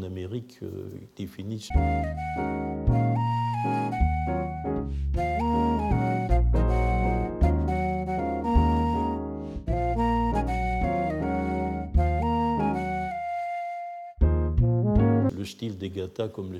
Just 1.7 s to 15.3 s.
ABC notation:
X:1
M:3/4
L:1/16
Q:"Swing" 1/4=159
K:Ebdor
V:1 name="Flute"
f2 e2 g6 z2 | f2 b4 a4 g2- | g6- g z4 z | f2 b4 a2 g4 |
f2 e2 g6 z2 | f2 g4 g2 f2 b2- | b6 z4 z3/2 _f/2 | f2 b4 a2 g4 |
f2 e2 g6 z2 | f2 b4 a2 g4 | f8- f2 z2 | z12 |]
V:2 name="Grand piano"
[E,A,DGB]2 z4 [E,A,DGB]6 | [E,A,DGB]2 z6 [E,A,DGB]2 z2 | z2 [G,CFBd]2 z2 [E,A,DGA]2 z4 | z4 [E,A,DGB]2 z2 [E,A,DGB]2 z2 |
z2 [G,B,EAc]6 [F,B,EAc]4 | [E,A,DGB]2 z6 [E,A,DGB]2 z2 | [E,A,DGB]2 z2 [E,A,DGA]6 z2 | z6 [E,A,DGB]2 z4 |
[G,CFBd]2 z2 [E,A,DGB]6 z2 | z6 [E,A,DGB]2 z4 | z12 | [F,B,EAc]2 z6 [E,A,DGd]2 z2 |]
V:3 name="Trombone" clef=bass
z12 | z12 | z12 | F,2 B,4 A,2 G,4 |
F,2 E,2 G,6 z2 | F,2 G,4 G,2 F,2 B,2- | B,6 z4 z3/2 _F,/2 | F,2 B,4 A,2 G,4 |
F,2 E,2 G,6 z2 | F,2 B,4 A,2 G,4 | z12 | z4 F,2 A,2 B,2 C2 |]
V:4 name="Upright bass" clef=bass
E,,12 | B,,12 | E,,8 D,,4 | E,,8 B,,4 |
B,,,8- B,,,2 z2 | E,,12 | E,,8- E,,2 z2 | B,,,12 |
E,,12 | E,,12 | z12 | E,,4 B,,4 A,,4 |]